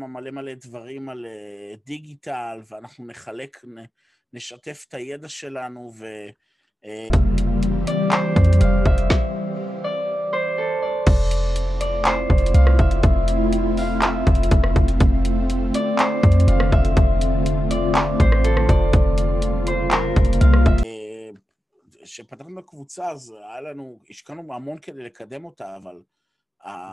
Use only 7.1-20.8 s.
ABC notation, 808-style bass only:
X:1
M:4/4
L:1/8
Q:1/4=122
K:F
V:1 name="808-style bass" clef=bass
F,,,3 z2 F,, F,,, F,,, | z8 | F,,,4- F,,, F,,, C,, F,,, | F,,,4- F,,, F,,, F,,, F,,, |
F,,,3 z2 F,, F,,, F,,, | F,,,4- F,,, A,,,2 F,,, | F,,,4- F,,, F,,, C,, F,,, |]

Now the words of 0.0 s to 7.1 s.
מלא מלא דברים על אה, דיגיטל, ואנחנו נחלק, נשתף את הידע שלנו,